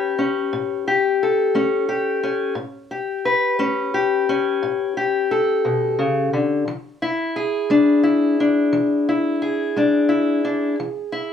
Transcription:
0.00 0.11 A3 medium
0.00 0.18 C#4 medium
0.00 0.86 G4 medium
0.00 1.21 B4 medium
0.19 1.54 C#4 medium
0.53 1.14 A2 medium
0.88 1.87 G4 medium
1.23 2.54 A4 medium
1.55 2.16 A3 medium
1.55 2.22 C#4 medium
1.89 2.53 G4 medium
2.23 2.53 C#4 soft
2.55 3.18 A2 medium
2.91 3.93 G4 medium
3.25 5.31 B4 medium
3.59 4.21 A3 medium
3.59 4.28 C#4 medium
3.94 4.96 G4 medium
4.29 6.64 C#4 medium
4.63 5.24 A2 medium
4.97 6.64 G4 medium
5.31 6.64 A4 medium
5.65 5.99 B2 medium
5.99 6.33 C#3 medium
6.33 6.67 D3 medium
6.68 7.29 E3 medium
7.02 8.03 E4 medium
7.36 9.41 G#4 medium
7.70 8.32 G#3 medium
7.70 8.40 D4 medium
8.03 9.07 E4 medium
8.40 9.76 D4 medium
8.73 9.35 E3 medium
9.09 10.08 E4 medium
9.42 11.32 G#4 medium
9.76 10.38 G#3 medium
9.76 10.43 D4 soft
10.09 10.74 E4 medium
10.45 10.75 D4 medium
10.80 11.32 E3 medium
11.12 11.32 E4 medium

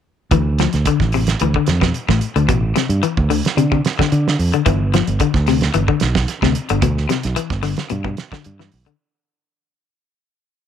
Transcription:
0.31 0.66 D2 medium
0.31 0.48 E3 medium
0.31 kick medium
0.31 closed hi-hat medium
0.59 0.76 F3 medium
0.59 snare medium
0.59 closed hi-hat soft
0.73 0.84 D2 medium
0.73 snare soft
0.73 closed hi-hat soft
0.85 1.03 D3 medium
0.85 kick medium
0.85 closed hi-hat medium
1.00 1.34 A1 medium
1.00 kick medium
1.00 snare soft
1.12 1.31 C3 medium
1.12 open hi-hat medium
1.27 snare medium
1.27 closed hi-hat soft
1.40 1.53 D2 medium
1.40 1.50 E3 medium
1.40 closed hi-hat medium
1.54 1.72 D3 medium
1.54 kick medium
1.66 1.91 F2 medium
1.66 snare medium
1.66 closed hi-hat soft
1.81 1.98 B2 medium
1.81 kick medium
1.81 snare medium
1.94 closed hi-hat medium
2.09 2.20 A1 medium
2.09 2.25 A2 medium
2.09 kick medium
2.09 snare medium
2.21 closed hi-hat soft
2.36 2.47 D2 medium
2.36 2.44 D3 medium
2.36 closed hi-hat soft
2.49 2.72 A1 medium
2.49 2.65 B2 medium
2.49 kick medium
2.49 closed hi-hat medium
2.76 2.92 C3 medium
2.76 snare medium
2.76 closed hi-hat soft
2.89 3.01 G2 medium
2.89 closed hi-hat soft
3.03 3.20 E3 medium
3.03 closed hi-hat medium
3.17 3.40 D2 medium
3.17 kick medium
3.30 3.47 D3 medium
3.30 open hi-hat medium
3.45 snare medium
3.45 closed hi-hat soft
3.57 3.66 C3 medium
3.57 3.80 D3 medium
3.57 closed hi-hat medium
3.72 3.88 C3 medium
3.72 kick medium
3.85 snare medium
3.85 closed hi-hat soft
3.99 4.16 D3 medium
3.99 kick medium
3.99 snare medium
4.12 4.35 D3 medium
4.12 closed hi-hat medium
4.28 snare medium
4.39 4.51 F2 medium
4.39 open hi-hat medium
4.53 4.61 D3 medium
4.53 closed hi-hat soft
4.66 5.01 G1 medium
4.66 4.82 E3 medium
4.66 kick medium
4.66 closed hi-hat medium
4.94 5.10 F3 medium
4.94 snare medium
4.94 closed hi-hat soft
5.07 5.18 G1 medium
5.07 closed hi-hat soft
5.20 5.37 D3 medium
5.20 kick medium
5.20 closed hi-hat medium
5.34 5.68 D2 medium
5.34 kick medium
5.34 snare soft
5.47 5.64 C3 medium
5.47 snare soft
5.47 open hi-hat medium
5.61 snare medium
5.61 closed hi-hat soft
5.74 5.86 G1 medium
5.74 5.83 E3 medium
5.74 closed hi-hat medium
5.88 6.05 D3 medium
5.88 kick medium
6.00 6.25 B1 medium
6.00 snare medium
6.00 closed hi-hat soft
6.15 kick medium
6.15 snare medium
6.28 snare soft
6.28 closed hi-hat medium
6.42 6.53 D2 medium
6.42 6.59 C3 medium
6.42 kick medium
6.42 snare medium
6.55 closed hi-hat medium
6.69 6.81 G1 medium
6.69 6.78 D3 medium
6.69 closed hi-hat soft
6.82 7.05 D2 medium
6.82 6.99 B2 medium
6.82 kick medium
6.82 closed hi-hat medium
6.98 snare soft
7.09 7.26 C3 medium
7.09 snare medium
7.09 closed hi-hat medium
7.23 7.35 B1 loud
7.23 snare soft
7.23 closed hi-hat medium
7.36 7.53 E3 medium
7.36 closed hi-hat medium
7.50 7.73 G1 medium
7.50 kick medium
7.50 snare soft
7.63 7.80 D3 medium
7.63 snare soft
7.63 open hi-hat medium
7.77 snare medium
7.77 closed hi-hat soft
7.89 8.14 G2 medium
7.89 7.99 B2 medium
7.89 closed hi-hat medium
8.04 8.21 B2 medium
8.04 kick medium
8.17 snare medium
8.17 closed hi-hat soft
8.32 8.49 D3 medium
8.32 kick medium
8.32 snare medium
8.44 8.69 G2 medium
8.44 closed hi-hat medium
8.59 8.76 E3 medium
8.59 snare medium
8.72 8.85 B1 medium
8.72 open hi-hat medium
8.86 8.94 D3 medium
8.86 closed hi-hat soft

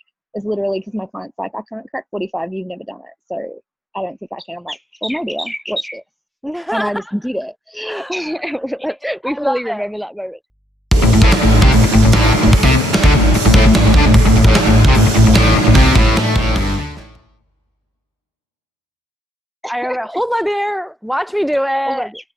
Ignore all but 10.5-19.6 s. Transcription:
10.91 kick loud
10.91 open hi-hat medium
11.03 11.12 A1 medium
11.03 11.13 A2 medium
11.13 11.21 A1 medium
11.13 11.23 A2 medium
11.22 11.32 A1 medium
11.22 11.33 A2 medium
11.22 kick loud
11.31 muted distorted electric guitar stroke medium
11.31 muted overdriven electric guitar stroke medium
11.31 snare loud
11.31 open hi-hat medium
11.35 muted fingered electric bass stroke soft
11.43 11.62 A1 medium
11.43 11.59 A2 medium
11.62 11.72 C2 loud
11.62 11.73 C3 loud
11.62 kick loud
11.72 11.83 A1 medium
11.72 11.83 A2 medium
11.72 open hi-hat medium
11.84 muted distorted electric guitar stroke medium
11.84 muted overdriven electric guitar stroke medium
11.84 muted fingered electric bass stroke soft
11.95 12.03 A1 medium
11.95 12.04 A2 medium
12.05 12.14 A1 medium
12.05 12.14 A2 medium
12.12 12.33 A1 medium
12.12 12.33 A2 loud
12.12 snare loud
12.12 open hi-hat medium
12.34 muted distorted electric guitar stroke medium
12.34 muted overdriven electric guitar stroke medium
12.34 muted fingered electric bass stroke soft
12.43 12.53 A1 medium
12.43 12.53 A2 medium
12.53 muted fingered electric bass stroke soft
12.53 muted distorted electric guitar stroke medium
12.53 muted overdriven electric guitar stroke medium
12.53 kick loud
12.53 open hi-hat medium
12.63 12.73 C2 medium
12.63 12.74 C3 loud
12.63 kick medium
12.93 muted distorted electric guitar stroke medium
12.93 muted overdriven electric guitar stroke medium
12.93 muted fingered electric bass stroke soft
12.93 snare loud
12.93 open hi-hat medium
13.04 13.14 D2 loud
13.04 13.14 D3 loud
13.04 kick loud
13.15 13.34 A1 medium
13.15 13.31 A2 medium
13.34 muted distorted electric guitar stroke medium
13.34 muted overdriven electric guitar stroke medium
13.34 muted fingered electric bass stroke soft
13.34 open hi-hat medium
13.46 13.54 A1 medium
13.46 13.55 A2 medium
13.54 13.64 A1 loud
13.54 13.65 A2 loud
13.54 kick loud
13.65 13.74 A1 medium
13.65 13.76 A2 medium
13.74 13.85 A1 medium
13.74 13.86 A2 medium
13.74 snare loud
13.74 open hi-hat medium
13.86 13.94 A1 medium
13.86 13.96 A2 medium
13.94 14.04 D2 loud
13.94 14.06 D3 loud
13.94 kick loud
14.05 14.15 A1 medium
14.05 14.16 A2 medium
14.14 kick loud
14.14 open hi-hat medium
14.26 14.35 A1 medium
14.26 14.36 A2 medium
14.35 14.44 A1 medium
14.35 14.47 A2 medium
14.44 14.54 A1 loud
14.44 kick loud
14.48 14.56 A2 loud
14.54 muted fingered electric bass stroke soft
14.54 muted distorted electric guitar stroke medium
14.54 snare loud
14.54 open hi-hat medium
14.58 muted overdriven electric guitar stroke medium
14.66 14.84 A1 medium
14.66 14.83 A2 medium
14.85 14.95 C2 loud
14.85 kick loud
14.89 14.97 C3 loud
14.95 15.06 A1 medium
14.95 15.06 A2 medium
14.95 open hi-hat medium
15.05 muted distorted electric guitar stroke medium
15.05 muted fingered electric bass stroke soft
15.05 muted overdriven electric guitar stroke medium
15.17 15.26 A1 medium
15.17 15.26 A2 medium
15.27 15.36 A1 medium
15.27 15.37 A2 medium
15.34 15.55 A1 loud
15.34 15.54 A2 loud
15.34 snare loud
15.34 open hi-hat medium
15.38 15.57 A2 loud
15.55 muted distorted electric guitar stroke medium
15.55 muted fingered electric bass stroke soft
15.55 muted overdriven electric guitar stroke medium
15.67 15.75 A1 medium
15.67 15.77 A2 medium
15.75 15.95 C2 medium
15.75 15.96 C3 loud
15.75 kick loud
15.75 open hi-hat medium
15.95 16.14 A1 medium
15.95 16.17 A2 loud
15.95 kick loud
16.16 16.36 A2 medium
16.16 16.36 A3 loud
16.16 snare loud
16.16 open hi-hat medium
16.36 16.55 A1 medium
16.36 16.56 A2 loud
16.36 kick loud
16.56 16.75 G1 medium
16.56 16.77 G2 loud
16.56 kick loud
16.56 open hi-hat medium
16.77 16.96 D2 medium
16.77 16.97 D3 loud
16.97 17.34 A1 medium
16.97 17.37 A2 loud
16.97 snare medium
17.15 floor tom medium

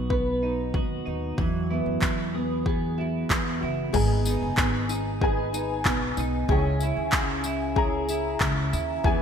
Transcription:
0.00 0.70 B1 medium
0.00 1.38 B2 medium
0.00 1.38 F#3 medium
0.00 0.10 B3 soft
0.00 0.74 B3 soft
0.00 0.41 D#4 soft
0.00 0.42 D#4 medium
0.00 0.74 F#4 medium
0.10 2.02 B3 medium
0.10 2.66 B4 medium
0.10 kick medium
0.42 1.05 D#4 soft
0.42 1.04 D#4 medium
0.74 1.04 D#2 medium
0.74 1.70 B3 medium
0.74 1.73 F#4 medium
0.74 kick medium
1.06 1.36 D#2 medium
1.06 1.44 D#4 medium
1.06 1.44 D#4 soft
1.38 1.82 E2 medium
1.38 3.94 E3 medium
1.38 3.94 F#3 medium
1.38 kick loud
1.70 2.34 B3 medium
1.70 2.97 E4 soft
1.86 2.01 F#2 medium
2.02 3.26 E2 medium
2.02 2.66 B3 soft
2.02 2.97 F#4 medium
2.02 kick medium
2.02 clap medium
2.35 3.30 B3 soft
2.35 3.30 G#4 medium
2.66 3.94 B3 medium
2.66 3.93 G#4 medium
2.66 kick medium
2.98 3.61 E4 medium
2.98 3.59 F#4 medium
3.30 3.59 E2 medium
3.30 4.57 B3 soft
3.30 4.58 G#4 medium
3.30 kick loud
3.30 clap loud
3.61 3.92 F#1 medium
3.61 4.00 E4 medium
3.61 3.99 F#4 soft
3.93 4.38 G#1 loud
3.93 6.48 G#2 medium
3.93 5.85 B3 medium
3.93 4.83 D#4 medium
3.93 5.21 G#4 medium
3.93 4.83 G#4 medium
3.93 4.84 B4 medium
3.93 4.84 G#5 medium
3.93 kick loud
3.93 crash medium
4.25 4.87 D#4 medium
4.25 4.89 D#4 medium
4.25 tambourine medium
4.42 4.57 F#1 medium
4.57 5.81 G#1 loud
4.57 5.84 B3 medium
4.57 5.22 G#4 medium
4.57 kick loud
4.57 clap loud
4.89 5.52 D#4 medium
4.89 5.53 D#4 medium
4.89 tambourine medium
5.20 6.10 D#4 medium
5.20 6.11 G#4 medium
5.20 6.49 G#4 medium
5.20 7.14 G#4 medium
5.20 6.11 B4 medium
5.20 6.12 G#5 loud
5.20 kick loud
5.53 6.15 D#4 medium
5.53 6.18 D#4 medium
5.53 tambourine medium
5.85 6.15 B1 medium
5.85 6.55 B3 medium
5.85 6.50 B3 medium
5.85 kick loud
5.85 clap loud
6.17 6.47 B1 medium
6.17 6.55 D#4 medium
6.17 6.56 D#4 medium
6.17 tambourine soft
6.48 6.93 C#2 medium
6.48 9.03 C#3 medium
6.48 8.40 C#4 medium
6.48 7.39 E4 medium
6.48 7.75 G#4 medium
6.48 7.39 G#4 medium
6.48 7.39 C#5 medium
6.48 6.56 G5 medium
6.48 kick loud
6.58 7.43 G#5 loud
6.80 7.43 E4 medium
6.80 7.46 E4 medium
6.80 tambourine medium
6.97 7.13 D#2 medium
7.12 8.36 C#2 loud
7.12 8.39 C#4 medium
7.12 7.31 F#4 medium
7.12 kick loud
7.12 clap loud
7.31 7.77 G#4 medium
7.44 8.08 E4 medium
7.44 8.09 E4 medium
7.44 tambourine medium
7.75 8.65 E4 medium
7.75 8.65 G#4 medium
7.75 9.04 G#4 medium
7.75 9.21 G#4 medium
7.75 8.66 C#5 medium
7.75 8.66 A#5 loud
7.75 kick loud
8.09 8.72 E4 medium
8.09 tambourine medium
8.40 8.70 C#2 loud
8.40 9.10 C#4 medium
8.40 9.05 C#4 medium
8.40 kick loud
8.40 clap loud
8.73 9.02 D#2 medium
8.73 9.21 E4 medium
8.73 tambourine medium
9.02 9.21 E2 loud
9.02 9.21 E3 medium
9.02 9.21 B3 medium
9.02 9.21 E4 medium
9.02 9.21 G#4 medium
9.02 9.21 B4 medium
9.02 9.21 G#5 loud
9.02 kick loud

